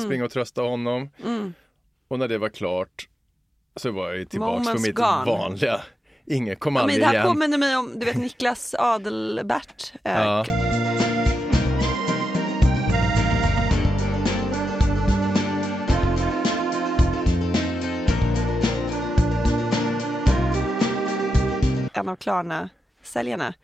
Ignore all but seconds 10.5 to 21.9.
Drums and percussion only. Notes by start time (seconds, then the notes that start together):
10.72 closed hi-hat, shaker
10.85 shaker
10.97 snare, closed hi-hat, shaker
11.25 kick, snare, closed hi-hat, shaker
11.39 shaker
11.53 kick, snare, shaker
11.66 shaker
11.80 snare, shaker
11.95 shaker
12.07 high tom, shaker
12.21 shaker
12.34 high tom, shaker
12.48 shaker
12.62 kick, mid tom, shaker
12.77 mid tom, shaker
12.89 mid tom, shaker
13.02 mid tom, shaker
13.16 mid tom, shaker
13.30 floor tom, shaker
13.43 floor tom, shaker
13.57 floor tom
13.70 kick, closed hi-hat
13.85 kick
13.98 closed hi-hat
14.25 snare, closed hi-hat
14.53 closed hi-hat
14.80 kick, closed hi-hat
15.08 kick, snare, closed hi-hat
15.35 snare, closed hi-hat
15.63 closed hi-hat
15.90 kick, closed hi-hat
16.03 kick
16.17 closed hi-hat
16.45 snare, closed hi-hat
16.72 closed hi-hat
16.99 kick, closed hi-hat
17.26 kick, snare, closed hi-hat
17.54 snare, closed hi-hat
17.81 closed hi-hat
18.08 kick, closed hi-hat
18.22 kick
18.36 closed hi-hat
18.63 snare, closed hi-hat
18.92 closed hi-hat
19.18 kick, closed hi-hat
19.45 kick, snare, closed hi-hat
19.72 snare, closed hi-hat
19.99 closed hi-hat
20.26 kick, closed hi-hat
20.54 closed hi-hat
20.81 snare, closed hi-hat
21.08 closed hi-hat
21.34 kick, closed hi-hat
21.62 kick, snare, closed hi-hat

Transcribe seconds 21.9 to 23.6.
en av Klarna-säljarna.